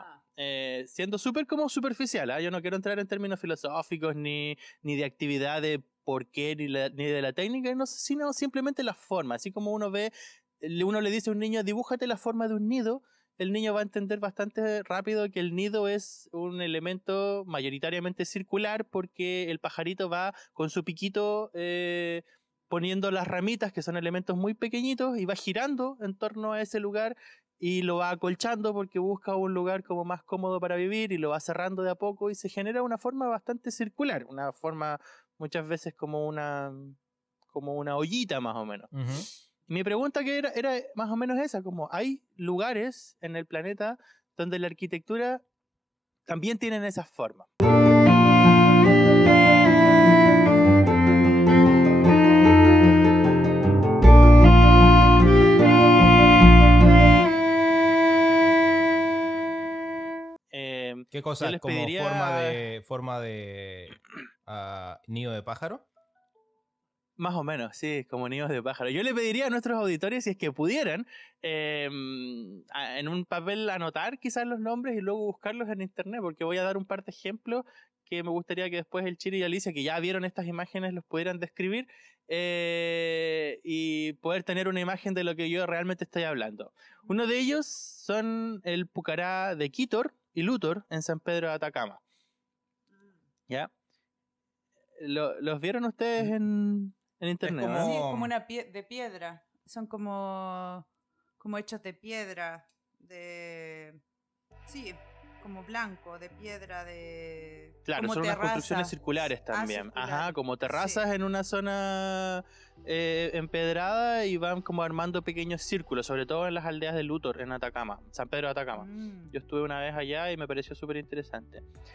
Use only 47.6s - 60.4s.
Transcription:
<<
  \new Staff \with { instrumentName = "Cello" } { \time 4/4 \key bes \lydian \tempo 4 = 75 d'8 f'4 g'8 f'8 e'4 d'8 | c'8. c'8. ees'2 r8 | d'8 f'4 g'8 f'4. f'8 | e'2.~ e'8 r8 | }
  \new Staff \with { instrumentName = "Nylon-string guitar" } { \time 4/4 \key bes \lydian << { <bes a'>16 a'8 d'8 d'16 d'16 d'16 d'16 d'8 d'8 d'8. | a'16 f'8 a'8 ees'16 a'16 f'16 a'16 f'8 a'8 ees'8. | a'16 f'8 d'8 d'16 f'16 f'16 d'16 d'8 d'8 d'16 d'16 d'16 | r1 | } \\ { bes,8 f8 f8 f8 bes,8 f8 f8 a,16 g,16 | f,8 f8 c8 f8 f,8 f8 c8 g,16 a,16 | bes,8 f8 f8 f8 bes,8 f8 f8 f8 | r1 | } >> }
  \new Staff \with { instrumentName = "Upright bass" } { \clef bass \time 4/4 \key bes \lydian r1 | r1 | bes,,2 r8 bes,,8 bes,,4 | r1 | }
>>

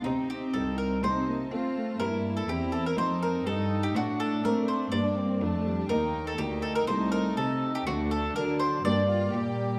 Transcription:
<<
  \new Staff \with { instrumentName = "Violin section" } { \time 4/4 \key c \dorian \tempo 4 = 123 g''2 a''2~ | a''4 bes''4 a''4 g''4 | fis''4 d''2 a''4 | \key g \minor g''4 g''4 a''2 |
a''2 g''4 g''4 | }
  \new Staff \with { instrumentName = "Mandolin" } { \time 4/4 \key c \dorian ees'8 g'8 a'8 bes'8 c''4.~ c''16 r16 | bes'8. a'16 g'8 a'16 bes'16 c''8 bes'8 a'8. g'16 | fis'8 a'8 bes'8 c''8 d''4.~ d''16 r16 | \key g \minor bes'8. a'16 g'8 a'16 bes'16 c''8 bes'8 a'8. g'16 |
fis'8 a'8 bes'8 c''8 d''4.~ d''16 r16 | }
  \new Staff \with { instrumentName = "Violin section" } { \time 4/4 \key c \dorian ees'2 ees'4 f'4 | e'4 e'4 ees'2 | d'2 d'8 c'8 d'4 | \key g \minor ees'4 ees'2. |
d'2 d'8 f'8 g'4 | }
  \new Staff \with { instrumentName = "Viola section" } { \time 4/4 \key c \dorian c'2 c'8 bes8 a8 a8 | bes4 c'4 c'4 ees'4 | d'4 c'4 bes4 a8 g8 | \key g \minor bes4 bes4 a2 |
a4 fis4 bes4 g4 | }
  \new Staff \with { instrumentName = "Harpsichord" } { \time 4/4 \key c \dorian <c' ees'>2 <a c' ees'>2 | <c' e'>2 <a c' f'>2 | <a c' d'>2 <bes d'>2 | \key g \minor <bes ees'>2 <a ees'>2 |
<a c' d'>2 <bes d'>2 | }
  \new Staff \with { instrumentName = "Harpsichord" } { \clef bass \time 4/4 \key c \dorian c4 c,4 c4 c'4 | g,4 e,4 f,4 g,4 | a,4 a4 g,4 f,4 | \key g \minor ees,4 d,4 c,4 c4 |
d,4 d4 g,4 bes,4 | }
  \new Staff \with { instrumentName = "Cello section" } { \clef bass \time 4/4 \key c \dorian c4 c,4 c4 c'4 | g,4 e,4 f,4 g,4 | a,4 a4 g,4 f,4 | \key g \minor ees,4 d,4 c,4 c4 |
d,4 d4 g,4 bes,4 | }
>>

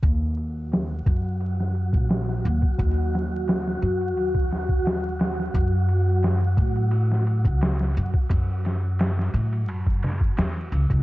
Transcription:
<<
  \new Staff \with { instrumentName = "Ambient pad" } { \time 4/4 \key ees \minor \tempo 4 = 87 ges'1~ | ges'1~ | ges'1~ | ges'1 | }
  \new Staff \with { instrumentName = "Synth texture" } { \time 4/4 \key ees \minor <ges ges'>1~ | <ges ges'>1~ | <ges ges'>1~ | <ges ges'>1 | }
  \new Staff \with { instrumentName = "Upright bass" } { \clef bass \time 4/4 \key ees \minor ees,4. ges,4~ ges,16 bes,,8. ees,16 r16 | ees,4. ges,8 ees,2 | ges,4. a,4~ a,16 des,8. ges,16 r16 | ges,4. a,8 ges,4 fes,8 des,16 des,16 | }
  \new DrumStaff \with { instrumentName = "Drums" } \drummode { \time 4/4 <bd cymr>8 cymr8 <cymr sn>8 <bd cymr>16 cymr16 cymr16 sn16 cymr16 bd16 <cymr sn>16 sn16 cymr16 bd16 | <bd cymr>8 <cymr sn>8 <cymr sn>16 sn16 cymr16 cymr16 cymr16 bd16 <cymr sn>16 bd16 <cymr sn>8 <cymr sn>16 sn16 | <bd cymr>8 cymr8 <cymr sn>8 <bd cymr>16 cymr16 cymr16 sn16 cymr16 bd16 <cymr sn>16 sn16 cymr16 bd16 | <bd cymr>8 <cymr sn>8 <cymr sn>16 sn16 cymr16 cymr16 cymr16 bd16 <cymr sn>16 bd16 <cymr sn>8 cymr16 bd16 | }
>>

